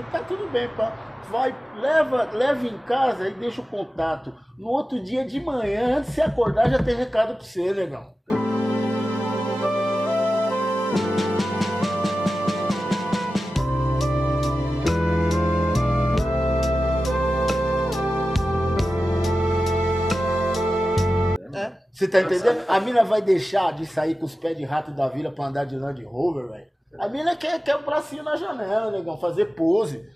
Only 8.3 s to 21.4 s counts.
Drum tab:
HH |------------|------------|x-x-x-x-x-x-|x-x-x-x-x-x-|
SD |------------|oooooooooooo|------r-----|------r-----|
BD |------------|------------|o-----------|o---------o-|

HH |x-x-x-x-x-x-|
SD |------r-----|
BD |o-----------|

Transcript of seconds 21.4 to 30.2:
É. Você tá entendendo? A mina vai deixar de sair com os pés de rato da vila pra andar de Land Rover, velho. A mina quer, quer o bracinho na janela, negão, fazer pose.